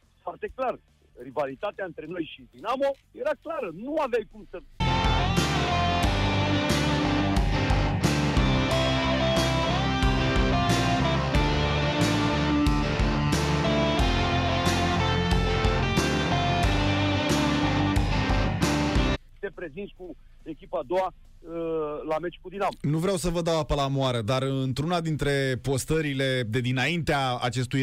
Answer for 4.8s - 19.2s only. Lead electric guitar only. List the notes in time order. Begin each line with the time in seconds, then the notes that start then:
Already playing: A4 A5
5.19 G4 G5
5.71 F4 F5
6.04 D4 D5
8.37 D4 D5
8.70 E4 E5
9.13 D5
9.20 E4 E5
9.70 G4 G5
10.53 F4 F5
11.05 E4 E5
11.34 D4 D5
13.64 E4 E5
13.97 F4 F5
14.49 F4 F5
15.00 A4 A5
15.82 G4 G5
16.31 F4 F5
16.64 D4 D5
18.97 D4 D5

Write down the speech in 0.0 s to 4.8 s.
foarte clar, rivalitatea între noi și Dinamo era clară. Nu aveai cum să